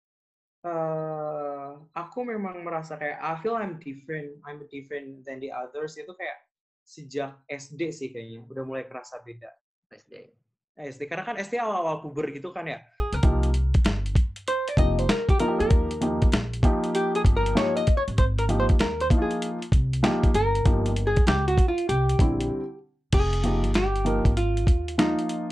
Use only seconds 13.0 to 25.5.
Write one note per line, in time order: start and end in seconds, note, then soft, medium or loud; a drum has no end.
13.00 13.14 G#4 medium
13.12 13.22 C#2 medium
13.12 14.06 A#4 medium
13.12 closed hi-hat medium
13.23 13.71 C2 loud
13.23 13.48 F3 medium
13.23 13.48 A#3 medium
13.23 13.48 D#4 medium
13.23 13.48 G4 medium
13.23 kick loud
13.23 closed hi-hat medium
13.43 closed hi-hat medium
13.54 closed hi-hat medium
13.74 kick medium
13.74 closed hi-hat soft
13.85 14.13 G1 medium
13.85 snare loud
13.85 closed hi-hat medium
14.06 closed hi-hat soft
14.15 kick loud
14.15 closed hi-hat medium
14.36 closed hi-hat medium
14.48 14.69 C5 medium
14.48 closed hi-hat medium
14.68 14.78 D5 medium
14.68 closed hi-hat medium
14.77 15.06 F1 medium
14.77 15.02 F3 medium
14.77 15.03 A#3 soft
14.77 15.03 D#4 medium
14.77 15.03 G4 medium
14.77 14.99 D#5 loud
14.77 kick medium
14.77 closed hi-hat medium
14.99 15.10 C5 medium
14.99 closed hi-hat medium
15.09 15.30 A#4 loud
15.09 snare loud
15.09 closed hi-hat medium
15.29 15.40 G4 medium
15.29 kick loud
15.29 closed hi-hat medium
15.39 15.87 F3 medium
15.39 15.87 A#3 medium
15.39 15.88 D#4 medium
15.39 15.49 F4 medium
15.39 15.59 A#4 medium
15.39 closed hi-hat medium
15.48 15.91 G4 medium
15.60 15.70 E2 medium
15.60 16.49 A#4 medium
15.60 closed hi-hat soft
15.71 16.18 D#2 loud
15.71 kick loud
15.71 closed hi-hat medium
15.91 closed hi-hat medium
16.01 16.26 F3 medium
16.01 16.26 A#3 medium
16.01 16.26 D#4 medium
16.01 16.27 G4 medium
16.01 closed hi-hat medium
16.22 kick medium
16.22 closed hi-hat soft
16.32 16.61 A#1 medium
16.32 snare loud
16.32 closed hi-hat medium
16.53 closed hi-hat medium
16.63 17.52 F3 medium
16.63 17.52 A#3 medium
16.63 17.52 D#4 medium
16.63 17.53 G4 medium
16.63 kick medium
16.63 closed hi-hat medium
16.84 closed hi-hat medium
16.95 17.15 G4 medium
16.95 closed hi-hat medium
17.15 17.21 G#4 medium
17.15 closed hi-hat medium
17.25 17.53 G1 medium
17.25 kick medium
17.25 closed hi-hat medium
17.37 17.57 A#4 loud
17.46 closed hi-hat medium
17.55 17.80 F3 medium
17.55 17.81 A#3 medium
17.55 17.81 D#4 medium
17.55 17.81 G4 medium
17.55 17.76 C#5 loud
17.55 snare loud
17.55 closed hi-hat medium
17.77 17.96 D#5 loud
17.77 closed hi-hat medium
17.87 kick loud
17.87 closed hi-hat medium
17.97 18.03 C#5 loud
18.08 18.17 A1 medium
18.08 closed hi-hat soft
18.18 18.65 G#1 medium
18.18 18.24 C5 loud
18.18 kick loud
18.18 closed hi-hat medium
18.38 18.44 A#4 medium
18.38 closed hi-hat medium
18.49 18.73 F3 medium
18.49 18.74 A#3 medium
18.49 18.74 D#4 medium
18.49 18.74 G4 medium
18.49 closed hi-hat medium
18.60 18.65 C5 medium
18.69 kick medium
18.69 closed hi-hat soft
18.79 19.08 D#2 loud
18.79 19.01 A#4 medium
18.79 snare loud
18.79 closed hi-hat medium
19.00 19.07 C5 medium
19.00 closed hi-hat soft
19.10 19.58 F3 medium
19.10 19.58 A#3 medium
19.10 19.58 D#4 medium
19.10 19.20 E4 medium
19.10 kick medium
19.10 closed hi-hat medium
19.18 19.62 F4 medium
19.18 19.50 G#4 medium
19.31 closed hi-hat soft
19.42 closed hi-hat medium
19.62 closed hi-hat soft
19.72 20.00 C2 medium
19.72 kick medium
19.72 closed hi-hat medium
19.93 closed hi-hat medium
20.03 20.28 F3 medium
20.03 20.28 A#3 medium
20.03 20.29 D#4 medium
20.03 20.29 G4 medium
20.03 snare loud
20.03 closed hi-hat medium
20.23 kick medium
20.23 closed hi-hat medium
20.34 20.62 G1 loud
20.34 21.09 A#4 loud
20.34 closed hi-hat medium
20.55 closed hi-hat medium
20.65 21.13 G1 loud
20.65 20.90 F3 medium
20.65 20.90 A#3 medium
20.65 20.91 D#4 medium
20.65 20.91 G4 medium
20.65 kick loud
20.65 closed hi-hat medium
20.86 closed hi-hat medium
20.96 closed hi-hat medium
21.07 21.27 G#4 medium
21.16 kick medium
21.16 closed hi-hat medium
21.27 21.55 C#2 loud
21.27 21.47 G4 medium
21.27 snare loud
21.27 closed hi-hat medium
21.48 21.68 F#4 medium
21.48 closed hi-hat soft
21.58 kick loud
21.58 closed hi-hat medium
21.68 21.89 F4 medium
21.78 closed hi-hat soft
21.89 22.17 C2 medium
21.89 22.78 G4 medium
21.89 closed hi-hat medium
22.09 closed hi-hat medium
22.19 22.48 A#1 medium
22.19 22.59 D3 medium
22.19 22.59 G3 medium
22.19 22.60 C4 medium
22.19 22.60 E4 medium
22.19 kick medium
22.19 closed hi-hat medium
22.40 closed hi-hat medium
23.13 23.64 F1 loud
23.13 23.75 G#4 loud
23.13 kick loud
23.13 closed hi-hat medium
23.13 crash medium
23.33 closed hi-hat medium
23.43 23.68 F3 medium
23.43 23.69 A#3 soft
23.43 23.69 D#4 soft
23.43 23.69 G4 medium
23.43 closed hi-hat medium
23.64 24.22 G1 medium
23.64 closed hi-hat soft
23.74 24.37 G4 medium
23.74 snare loud
23.74 closed hi-hat medium
23.96 closed hi-hat soft
24.05 24.30 F3 medium
24.05 24.30 A#3 medium
24.05 24.30 D#4 medium
24.05 24.31 A#4 medium
24.05 closed hi-hat medium
24.25 24.63 G#1 medium
24.25 kick medium
24.25 closed hi-hat medium
24.37 24.95 F4 medium
24.37 closed hi-hat medium
24.57 closed hi-hat medium
24.67 25.15 D#2 medium
24.67 kick medium
24.67 closed hi-hat medium
24.88 closed hi-hat medium
24.98 25.51 F3 medium
24.98 25.51 A#3 medium
24.98 25.51 D#4 medium
24.98 25.47 D#4 medium
24.98 25.51 F4 medium
24.98 snare loud
24.98 closed hi-hat medium
25.19 closed hi-hat soft
25.29 closed hi-hat medium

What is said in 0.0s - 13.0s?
uh, aku memang merasa kayak I feel I'm different, I'm different than the others. Itu kayak sejak SD sih kayaknya udah mulai kerasa beda. SD. SD karena kan SD awal-awal puber gitu kan ya,